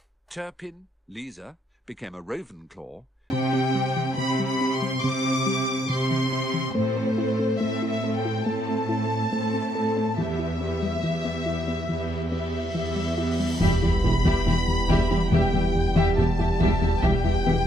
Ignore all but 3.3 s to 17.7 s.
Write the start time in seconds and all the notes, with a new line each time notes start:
3.32 C3 C4 G4 G5
3.53 C4
3.75 G3 C4 G4
3.97 E3
4.17 C3 C4 G4 B5
4.39 G3
4.47 B5
4.60 C4 G4
4.75 C6
4.82 G3
5.03 C3 C4 G4 D6
5.46 G3 C4 G4
5.89 C3 C4 G4 C6
6.11 E3
6.32 C4 G4
6.54 E3
6.75 A2 A3 C4 A4 C5
6.97 A4
7.18 C4 E4 A4
7.39 C4
7.61 A2 A3 C4 A4 E5
7.82 E4
7.88 E5
8.04 C4 A4
8.18 G5
8.25 E4
8.46 A2 A3 C4 A4 A5
8.89 C4 E4 A4
9.32 A2 A3 C4 A4
9.54 C4
9.75 C4 A4
9.97 C4
10.18 E2 E3 B3 G4 E5, cymbal swell
10.39 E4
10.61 B3 G4
10.83 G3
11.03 E2 E3 B3 G4
11.25 B3
11.46 B3 E4 G4
11.68 B3
11.89 E2 E3 B3 G4
12.32 B3 G4 E5
12.75 E2 E3 B3 G4
12.96 G3
13.18 B3 E4 G4
13.40 G3
13.60 E1 E2 E3 G3 B3 G4 E5 B5, taiko, sub drop
13.82 E2 G3 E4 G4 E5
14.03 E1 E2 E3 G3 B3 G4 E5
14.25 E2 E3 G3 G4 E5, taiko
14.46 E1 E2 E3 G3 B3 G4 E5
14.68 E2
14.89 E1 E2 E3 G3 G4 E5, taiko
15.10 E2 E3 G3 B3 G4 E5
15.31 E1 E2 E3 G3 G4 E5 G5
15.53 E2 G3 G4 E5
15.75 E2
15.96 E2 E3 G3 G4 E5
16.17 E1 E2 G3 E4 G4 E5 A5
16.39 E2 G3 E4 G4 E5
16.60 E1 E2 E3 G3 G4 E5, taiko
16.81 E2 G3 G4 E5
17.02 E1 E2 E3 G3 B3 G4 E5 G5, taiko
17.24 E2 G3 E4 G4 E5
17.46 E1 E2 E3 G3 B3 G4 E5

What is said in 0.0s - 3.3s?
Turpin, Lisa, became a Ravenclaw,